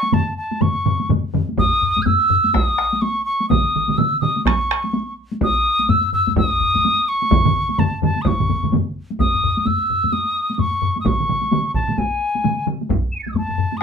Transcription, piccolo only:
0, 0, Header, 1, 2, 480
1, 0, Start_track
1, 0, Tempo, 479616
1, 1585, Time_signature, 4, 2, 24, 8
1, 6849, Tempo, 469116
1, 10209, Tempo, 461894
1, 14056, End_track
2, 0, Start_track
2, 0, Title_t, "Piccolo"
2, 0, Program_c, 0, 72
2, 0, Note_on_c, 0, 85, 78
2, 136, Note_on_c, 0, 81, 69
2, 151, Note_off_c, 0, 85, 0
2, 368, Note_off_c, 0, 81, 0
2, 374, Note_on_c, 0, 81, 66
2, 615, Note_on_c, 0, 85, 73
2, 630, Note_off_c, 0, 81, 0
2, 1101, Note_off_c, 0, 85, 0
2, 1591, Note_on_c, 0, 87, 91
2, 2024, Note_on_c, 0, 92, 64
2, 2039, Note_off_c, 0, 87, 0
2, 2060, Note_on_c, 0, 88, 87
2, 2075, Note_off_c, 0, 92, 0
2, 2537, Note_on_c, 0, 87, 85
2, 2552, Note_off_c, 0, 88, 0
2, 3017, Note_on_c, 0, 85, 74
2, 3032, Note_off_c, 0, 87, 0
2, 3251, Note_off_c, 0, 85, 0
2, 3257, Note_on_c, 0, 85, 80
2, 3487, Note_off_c, 0, 85, 0
2, 3497, Note_on_c, 0, 87, 82
2, 3978, Note_on_c, 0, 88, 80
2, 3993, Note_off_c, 0, 87, 0
2, 4205, Note_off_c, 0, 88, 0
2, 4211, Note_on_c, 0, 87, 79
2, 4442, Note_off_c, 0, 87, 0
2, 4460, Note_on_c, 0, 85, 71
2, 5141, Note_off_c, 0, 85, 0
2, 5439, Note_on_c, 0, 87, 92
2, 5899, Note_on_c, 0, 88, 85
2, 5914, Note_off_c, 0, 87, 0
2, 6132, Note_off_c, 0, 88, 0
2, 6138, Note_on_c, 0, 88, 85
2, 6358, Note_off_c, 0, 88, 0
2, 6377, Note_on_c, 0, 87, 91
2, 7096, Note_on_c, 0, 85, 90
2, 7111, Note_off_c, 0, 87, 0
2, 7819, Note_on_c, 0, 81, 73
2, 7834, Note_off_c, 0, 85, 0
2, 8056, Note_off_c, 0, 81, 0
2, 8068, Note_on_c, 0, 81, 68
2, 8255, Note_on_c, 0, 87, 55
2, 8271, Note_off_c, 0, 81, 0
2, 8312, Note_on_c, 0, 85, 72
2, 8327, Note_off_c, 0, 87, 0
2, 8783, Note_off_c, 0, 85, 0
2, 9257, Note_on_c, 0, 87, 77
2, 9735, Note_on_c, 0, 88, 76
2, 9750, Note_off_c, 0, 87, 0
2, 10208, Note_on_c, 0, 87, 78
2, 10223, Note_off_c, 0, 88, 0
2, 10643, Note_off_c, 0, 87, 0
2, 10643, Note_on_c, 0, 87, 54
2, 10692, Note_on_c, 0, 85, 74
2, 10707, Note_off_c, 0, 87, 0
2, 11117, Note_off_c, 0, 85, 0
2, 11123, Note_on_c, 0, 87, 58
2, 11182, Note_on_c, 0, 85, 72
2, 11198, Note_off_c, 0, 87, 0
2, 11887, Note_off_c, 0, 85, 0
2, 11893, Note_on_c, 0, 81, 66
2, 12136, Note_on_c, 0, 80, 62
2, 12151, Note_off_c, 0, 81, 0
2, 12854, Note_off_c, 0, 80, 0
2, 13318, Note_on_c, 0, 100, 28
2, 13352, Note_off_c, 0, 100, 0
2, 13358, Note_on_c, 0, 99, 32
2, 13388, Note_off_c, 0, 99, 0
2, 13394, Note_on_c, 0, 97, 33
2, 13427, Note_off_c, 0, 97, 0
2, 13433, Note_on_c, 0, 93, 37
2, 13462, Note_off_c, 0, 93, 0
2, 13468, Note_on_c, 0, 92, 38
2, 13489, Note_off_c, 0, 92, 0
2, 13492, Note_on_c, 0, 88, 38
2, 13513, Note_off_c, 0, 88, 0
2, 13518, Note_on_c, 0, 87, 42
2, 13540, Note_off_c, 0, 87, 0
2, 13547, Note_on_c, 0, 85, 46
2, 13572, Note_off_c, 0, 85, 0
2, 13578, Note_on_c, 0, 81, 65
2, 13997, Note_on_c, 0, 87, 61
2, 14012, Note_off_c, 0, 81, 0
2, 14056, Note_off_c, 0, 87, 0
2, 14056, End_track
0, 0, End_of_file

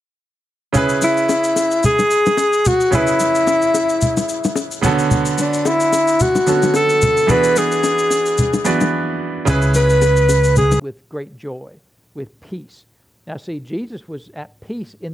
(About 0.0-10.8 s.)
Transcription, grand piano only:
0, 0, Header, 1, 2, 480
1, 0, Start_track
1, 0, Tempo, 545455
1, 656, Time_signature, 4, 2, 24, 8
1, 9501, End_track
2, 0, Start_track
2, 0, Title_t, "Grand piano"
2, 0, Program_c, 0, 0
2, 638, Note_on_c, 0, 49, 75
2, 649, Note_on_c, 0, 61, 68
2, 658, Note_on_c, 0, 64, 67
2, 669, Note_on_c, 0, 68, 69
2, 679, Note_on_c, 0, 71, 83
2, 827, Control_c, 0, 64, 127
2, 2532, Note_off_c, 0, 49, 0
2, 2538, Note_off_c, 0, 61, 0
2, 2542, Note_off_c, 0, 64, 0
2, 2548, Note_off_c, 0, 68, 0
2, 2553, Note_off_c, 0, 71, 0
2, 2558, Note_on_c, 0, 49, 64
2, 2568, Note_on_c, 0, 61, 60
2, 2578, Note_on_c, 0, 64, 58
2, 2589, Note_on_c, 0, 68, 55
2, 2598, Note_on_c, 0, 71, 73
2, 4214, Note_off_c, 0, 49, 0
2, 4219, Note_off_c, 0, 61, 0
2, 4224, Note_off_c, 0, 64, 0
2, 4229, Note_off_c, 0, 68, 0
2, 4234, Note_off_c, 0, 71, 0
2, 4236, Note_on_c, 0, 49, 63
2, 4245, Note_on_c, 0, 59, 70
2, 4255, Note_on_c, 0, 61, 70
2, 4265, Note_on_c, 0, 66, 71
2, 4267, Control_c, 0, 64, 0
2, 4275, Note_on_c, 0, 69, 84
2, 4292, Note_on_c, 0, 50, 76
2, 4309, Note_off_c, 0, 49, 0
2, 4398, Control_c, 0, 64, 127
2, 5662, Note_off_c, 0, 59, 0
2, 5667, Note_off_c, 0, 61, 0
2, 5672, Note_off_c, 0, 66, 0
2, 5674, Note_off_c, 0, 50, 0
2, 5677, Note_off_c, 0, 69, 0
2, 5687, Note_on_c, 0, 50, 47
2, 5691, Note_on_c, 0, 59, 44
2, 5696, Note_on_c, 0, 61, 46
2, 5701, Note_on_c, 0, 66, 44
2, 5707, Note_on_c, 0, 69, 52
2, 6392, Note_off_c, 0, 59, 0
2, 6395, Note_on_c, 0, 52, 65
2, 6405, Note_on_c, 0, 59, 56
2, 6412, Note_off_c, 0, 50, 0
2, 6412, Note_off_c, 0, 66, 0
2, 6415, Note_on_c, 0, 62, 58
2, 6416, Note_off_c, 0, 61, 0
2, 6422, Note_off_c, 0, 69, 0
2, 6425, Note_on_c, 0, 66, 58
2, 6427, Control_c, 0, 64, 0
2, 6435, Note_on_c, 0, 68, 71
2, 6584, Control_c, 0, 64, 127
2, 7581, Note_off_c, 0, 52, 0
2, 7587, Note_off_c, 0, 59, 0
2, 7592, Note_off_c, 0, 62, 0
2, 7597, Note_off_c, 0, 66, 0
2, 7602, Note_off_c, 0, 68, 0
2, 7606, Note_on_c, 0, 52, 55
2, 7610, Note_on_c, 0, 59, 52
2, 7616, Note_on_c, 0, 62, 51
2, 7621, Note_on_c, 0, 66, 52
2, 7625, Note_on_c, 0, 71, 62
2, 8317, Note_on_c, 0, 49, 78
2, 8326, Note_on_c, 0, 61, 69
2, 8331, Note_off_c, 0, 52, 0
2, 8333, Note_off_c, 0, 59, 0
2, 8336, Note_off_c, 0, 62, 0
2, 8337, Note_on_c, 0, 64, 66
2, 8339, Note_off_c, 0, 66, 0
2, 8341, Note_off_c, 0, 71, 0
2, 8347, Note_on_c, 0, 68, 69
2, 8349, Control_c, 0, 64, 0
2, 8357, Note_on_c, 0, 71, 83
2, 8506, Control_c, 0, 64, 127
2, 9501, Note_off_c, 0, 49, 0
2, 9501, Note_off_c, 0, 61, 0
2, 9501, Note_off_c, 0, 64, 0
2, 9501, Note_off_c, 0, 68, 0
2, 9501, Note_off_c, 0, 71, 0
2, 9501, End_track
0, 0, End_of_file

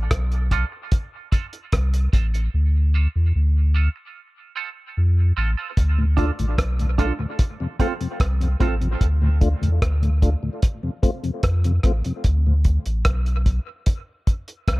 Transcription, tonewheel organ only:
0, 0, Header, 1, 2, 480
1, 0, Start_track
1, 0, Tempo, 809717
1, 1503, Time_signature, 4, 2, 24, 8
1, 8773, End_track
2, 0, Start_track
2, 0, Title_t, "Tonewheel organ"
2, 0, Program_c, 0, 16
2, 3548, Note_on_c, 0, 38, 56
2, 3548, Note_on_c, 0, 45, 56
2, 3589, Note_off_c, 0, 38, 0
2, 3589, Note_off_c, 0, 45, 0
2, 3664, Note_on_c, 0, 57, 73
2, 3665, Note_on_c, 0, 62, 73
2, 3667, Note_on_c, 0, 65, 87
2, 3708, Note_off_c, 0, 57, 0
2, 3708, Note_off_c, 0, 62, 0
2, 3709, Note_off_c, 0, 65, 0
2, 3789, Note_on_c, 0, 38, 61
2, 3790, Note_on_c, 0, 45, 60
2, 3829, Note_off_c, 0, 38, 0
2, 3830, Note_off_c, 0, 45, 0
2, 4028, Note_on_c, 0, 45, 58
2, 4029, Note_on_c, 0, 38, 52
2, 4069, Note_off_c, 0, 38, 0
2, 4069, Note_off_c, 0, 45, 0
2, 4141, Note_on_c, 0, 57, 76
2, 4141, Note_on_c, 0, 62, 72
2, 4143, Note_on_c, 0, 65, 85
2, 4186, Note_off_c, 0, 57, 0
2, 4186, Note_off_c, 0, 62, 0
2, 4187, Note_off_c, 0, 65, 0
2, 4262, Note_on_c, 0, 45, 51
2, 4265, Note_on_c, 0, 38, 54
2, 4306, Note_off_c, 0, 45, 0
2, 4307, Note_off_c, 0, 38, 0
2, 4507, Note_on_c, 0, 41, 56
2, 4507, Note_on_c, 0, 48, 59
2, 4548, Note_off_c, 0, 41, 0
2, 4548, Note_off_c, 0, 48, 0
2, 4622, Note_on_c, 0, 57, 75
2, 4626, Note_on_c, 0, 60, 67
2, 4628, Note_on_c, 0, 65, 83
2, 4667, Note_off_c, 0, 57, 0
2, 4668, Note_off_c, 0, 60, 0
2, 4669, Note_off_c, 0, 65, 0
2, 4746, Note_on_c, 0, 48, 53
2, 4747, Note_on_c, 0, 41, 60
2, 4788, Note_off_c, 0, 41, 0
2, 4788, Note_off_c, 0, 48, 0
2, 4981, Note_on_c, 0, 48, 62
2, 4984, Note_on_c, 0, 41, 65
2, 5025, Note_off_c, 0, 48, 0
2, 5027, Note_off_c, 0, 41, 0
2, 5096, Note_on_c, 0, 57, 71
2, 5098, Note_on_c, 0, 60, 65
2, 5101, Note_on_c, 0, 65, 81
2, 5143, Note_off_c, 0, 57, 0
2, 5144, Note_off_c, 0, 60, 0
2, 5146, Note_off_c, 0, 65, 0
2, 5221, Note_on_c, 0, 41, 60
2, 5222, Note_on_c, 0, 48, 59
2, 5265, Note_off_c, 0, 41, 0
2, 5266, Note_off_c, 0, 48, 0
2, 5464, Note_on_c, 0, 38, 64
2, 5466, Note_on_c, 0, 45, 58
2, 5507, Note_off_c, 0, 38, 0
2, 5508, Note_off_c, 0, 45, 0
2, 5577, Note_on_c, 0, 57, 74
2, 5578, Note_on_c, 0, 62, 65
2, 5580, Note_on_c, 0, 65, 80
2, 5624, Note_off_c, 0, 57, 0
2, 5624, Note_off_c, 0, 62, 0
2, 5626, Note_off_c, 0, 65, 0
2, 5700, Note_on_c, 0, 38, 59
2, 5703, Note_on_c, 0, 45, 59
2, 5745, Note_off_c, 0, 38, 0
2, 5746, Note_off_c, 0, 45, 0
2, 5942, Note_on_c, 0, 38, 60
2, 5942, Note_on_c, 0, 45, 55
2, 5985, Note_off_c, 0, 38, 0
2, 5986, Note_off_c, 0, 45, 0
2, 6058, Note_on_c, 0, 57, 71
2, 6059, Note_on_c, 0, 62, 65
2, 6061, Note_on_c, 0, 65, 81
2, 6104, Note_off_c, 0, 57, 0
2, 6105, Note_off_c, 0, 62, 0
2, 6106, Note_off_c, 0, 65, 0
2, 6182, Note_on_c, 0, 38, 51
2, 6182, Note_on_c, 0, 45, 53
2, 6225, Note_off_c, 0, 45, 0
2, 6226, Note_off_c, 0, 38, 0
2, 6421, Note_on_c, 0, 41, 56
2, 6422, Note_on_c, 0, 48, 54
2, 6465, Note_off_c, 0, 41, 0
2, 6466, Note_off_c, 0, 48, 0
2, 6535, Note_on_c, 0, 57, 70
2, 6536, Note_on_c, 0, 60, 67
2, 6540, Note_on_c, 0, 65, 79
2, 6583, Note_off_c, 0, 57, 0
2, 6584, Note_off_c, 0, 60, 0
2, 6585, Note_off_c, 0, 65, 0
2, 6660, Note_on_c, 0, 48, 60
2, 6662, Note_on_c, 0, 41, 59
2, 6705, Note_off_c, 0, 48, 0
2, 6706, Note_off_c, 0, 41, 0
2, 6907, Note_on_c, 0, 48, 66
2, 6908, Note_on_c, 0, 41, 65
2, 6948, Note_off_c, 0, 41, 0
2, 6948, Note_off_c, 0, 48, 0
2, 7024, Note_on_c, 0, 60, 67
2, 7025, Note_on_c, 0, 57, 72
2, 7028, Note_on_c, 0, 65, 84
2, 7067, Note_off_c, 0, 60, 0
2, 7068, Note_off_c, 0, 57, 0
2, 7069, Note_off_c, 0, 65, 0
2, 7147, Note_on_c, 0, 48, 59
2, 7148, Note_on_c, 0, 41, 61
2, 7188, Note_off_c, 0, 48, 0
2, 7189, Note_off_c, 0, 41, 0
2, 7389, Note_on_c, 0, 45, 58
2, 7390, Note_on_c, 0, 38, 57
2, 7429, Note_off_c, 0, 45, 0
2, 7430, Note_off_c, 0, 38, 0
2, 8773, End_track
0, 0, End_of_file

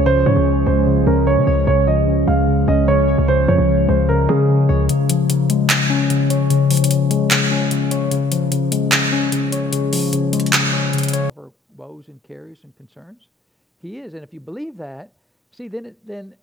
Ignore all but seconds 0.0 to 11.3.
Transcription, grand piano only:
0, 0, Header, 1, 2, 480
1, 0, Start_track
1, 0, Key_signature, -5, "major"
1, 0, Tempo, 402685
1, 73, Time_signature, 4, 2, 24, 8
1, 13466, End_track
2, 0, Start_track
2, 0, Title_t, "Grand piano"
2, 0, Program_c, 0, 0
2, 73, Note_on_c, 0, 72, 103
2, 282, Note_off_c, 0, 72, 0
2, 312, Note_on_c, 0, 73, 76
2, 764, Note_off_c, 0, 73, 0
2, 793, Note_on_c, 0, 72, 83
2, 1244, Note_off_c, 0, 72, 0
2, 1273, Note_on_c, 0, 70, 73
2, 1482, Note_off_c, 0, 70, 0
2, 1512, Note_on_c, 0, 73, 82
2, 1964, Note_off_c, 0, 73, 0
2, 1993, Note_on_c, 0, 73, 84
2, 2202, Note_off_c, 0, 73, 0
2, 2232, Note_on_c, 0, 75, 73
2, 2684, Note_off_c, 0, 75, 0
2, 2713, Note_on_c, 0, 77, 75
2, 3164, Note_off_c, 0, 77, 0
2, 3193, Note_on_c, 0, 75, 76
2, 3402, Note_off_c, 0, 75, 0
2, 3433, Note_on_c, 0, 73, 88
2, 3884, Note_off_c, 0, 73, 0
2, 3913, Note_on_c, 0, 72, 95
2, 4122, Note_off_c, 0, 72, 0
2, 4153, Note_on_c, 0, 73, 79
2, 4604, Note_off_c, 0, 73, 0
2, 4632, Note_on_c, 0, 72, 79
2, 4842, Note_off_c, 0, 72, 0
2, 4873, Note_on_c, 0, 70, 78
2, 5082, Note_off_c, 0, 70, 0
2, 5113, Note_on_c, 0, 68, 77
2, 5790, Note_off_c, 0, 68, 0
2, 13466, End_track
0, 0, End_of_file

